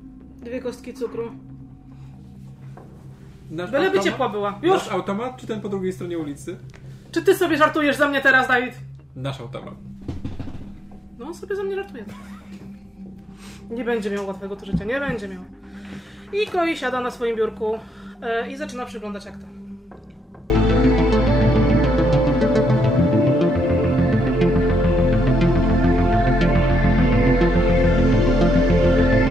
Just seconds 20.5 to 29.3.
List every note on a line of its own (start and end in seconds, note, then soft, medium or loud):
20.50 22.95 A1 medium
20.50 22.94 B2 medium
20.50 22.94 C3 medium
20.50 22.94 E3 medium
20.50 20.71 A4 loud
20.50 22.94 A4 loud
20.55 20.63 A2 medium
20.69 20.77 A2 medium
20.69 21.12 B4 loud
20.84 20.91 C3 medium
20.98 21.03 E3 medium
21.12 21.20 A3 loud
21.12 21.29 C5 loud
21.27 21.31 A2 medium
21.27 21.86 D5 loud
21.41 21.48 A2 medium
21.55 21.63 A2 medium
21.70 21.77 A2 medium
21.84 21.91 C3 medium
21.84 22.43 C5 loud
21.98 22.03 E3 medium
22.13 22.17 D3 loud
22.27 22.31 D3 medium
22.41 22.45 A3 medium
22.41 22.71 D5 loud
22.55 22.60 A3 loud
22.70 22.77 A3 medium
22.70 22.98 E5 loud
22.84 22.88 A2 medium
22.98 29.30 F1 medium
22.98 23.06 F2 medium
22.98 29.30 C3 medium
22.98 29.30 A3 medium
22.98 29.30 F4 medium
22.98 29.30 A4 medium
22.98 23.57 D5 loud
23.12 23.20 A2 medium
23.27 23.31 C3 medium
23.41 23.48 F3 medium
23.55 23.60 F2 medium
23.55 24.14 C5 loud
23.69 23.77 F2 medium
23.84 23.91 F2 medium
23.98 24.05 F2 medium
24.12 24.20 A2 medium
24.12 24.71 A4 loud
24.27 24.31 C3 medium
24.41 24.48 F3 loud
24.55 24.60 F2 medium
24.70 24.77 F2 medium
24.70 25.29 C5 loud
24.84 24.91 F2 medium
24.98 25.06 F2 medium
25.12 25.20 A2 medium
25.27 25.31 C3 medium
25.27 25.86 E5 loud
25.41 25.48 F3 loud
25.55 25.60 F2 medium
25.69 25.77 F2 medium
25.84 25.91 F2 medium
25.84 26.43 F5 loud
25.98 26.05 F2 medium
26.12 26.20 A2 medium
26.27 26.31 C3 medium
26.41 26.48 F3 loud
26.41 27.00 D5 loud
26.55 26.60 F2 medium
26.69 26.77 F2 medium
26.84 26.91 F2 medium
26.98 27.05 F2 medium
26.98 27.55 B4 loud
27.12 27.20 A2 medium
27.27 27.31 C3 medium
27.41 27.48 F3 loud
27.55 27.60 F2 medium
27.55 28.14 C5 loud
27.69 27.77 F2 medium
27.84 27.91 F2 medium
27.98 28.05 F2 medium
28.12 28.20 A2 medium
28.12 28.72 D5 loud
28.27 28.31 C3 medium
28.41 28.48 F3 loud
28.55 28.60 F2 medium
28.70 28.77 F2 medium
28.70 29.29 C5 loud
28.84 28.91 F2 medium
28.98 29.05 F2 medium
29.12 29.20 A2 medium
29.27 29.30 C3 medium
29.27 29.30 B4 loud